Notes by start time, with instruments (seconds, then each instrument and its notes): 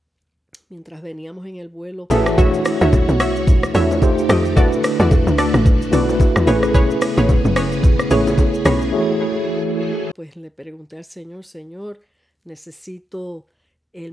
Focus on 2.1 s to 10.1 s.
Already playing: string machine E3 A3 B4, tine electric piano A3 E4 F#4 G#4 B4 C#5 F#5 G#5 A5
2.10 log drum bass A1, synth stab G#4 A4 E5, tine electric piano B4 E5, open hi-hat, high bongo, low bongo, shaker
2.27 tine electric piano G#4 C#5, cross-stick, shaker
2.37 tine electric piano A3 D4 E4 F#4 C#5, synth stab F#4 C#5 E5, string machine F#4 C#5, kick, low conga, shaker
2.54 shaker
2.65 cross-stick, open hi-hat, shaker
2.81 log drum bass D2, synth stab F#4 C#5 E5, shaker
2.93 kick, high bongo, low conga, shaker
3.09 log drum bass B1, shaker
3.20 synth stab F#4 C#5 E5, cross-stick, open hi-hat, shaker
3.36 log drum bass C#2, shaker
3.47 kick, low conga, shaker
3.63 cross-stick, shaker
3.74 log drum bass E2, tine electric piano A3 D4 E4 F#4 C#5, synth stab F#4 C#5 E5, open hi-hat, shaker
3.91 low bongo, shaker
4.01 string machine D#3 A3 G4, tine electric piano A3 D#4 F4 G4 C5, kick, high bongo, shaker
4.18 shaker
4.29 log drum bass F2, synth stab G4 A4 D#5, cross-stick, open hi-hat, high bongo, low bongo, shaker
4.45 shaker
4.55 string machine D3 F#4, tine electric piano A3 D4 E4 F#4 B4, synth stab F#4 A4 D5, kick, low conga, shaker
4.72 shaker
4.83 cross-stick, open hi-hat, shaker
4.99 log drum bass E2, synth stab F#4 A4 D5, shaker
5.11 kick, high bongo, low conga, shaker
5.27 log drum bass D2, shaker
5.38 synth stab F#4 A4 D5, cross-stick, open hi-hat, shaker
5.54 log drum bass A1, cross-stick, shaker
5.65 kick, low conga, shaker
5.82 shaker
5.92 log drum bass B1, tine electric piano A3 D4 E4 F#4 B4, synth stab F#4 A4 D5, open hi-hat, shaker
6.09 low bongo, shaker
6.20 kick, high bongo, shaker
6.36 log drum bass E2, cross-stick, shaker
6.46 log drum bass A1, string machine C#3 B3 G#4, tine electric piano A3 C#4 E4 G#4 B4, synth stab G#4 B4 C#5, open hi-hat, high bongo, low bongo, shaker
6.63 cross-stick, shaker
6.74 synth stab G#4 B4 C#5, kick, low conga, shaker
6.90 shaker
7.02 cross-stick, open hi-hat, shaker
7.17 log drum bass A1, synth stab G#4 B4 C#5, shaker
7.29 kick, high bongo, low conga, shaker
7.45 log drum bass F#1, shaker
7.56 synth stab G#4 B4 C#5, cross-stick, open hi-hat, shaker
7.72 log drum bass G#1, shaker
7.83 kick, low conga, shaker
8.00 cross-stick, shaker
8.10 log drum bass A1, tine electric piano A3 C#4 E4 G#4 C#5, synth stab G#4 B4 C#5, open hi-hat, shaker
8.27 low bongo, shaker
8.38 kick, high bongo, shaker
8.54 shaker
8.65 log drum bass B1, synth stab G#4 B4 C#5, cross-stick, open hi-hat, high bongo, low bongo, shaker
8.81 shaker
8.92 string machine E3 A3, tine electric piano A3 E4 F#4 G#4 C#5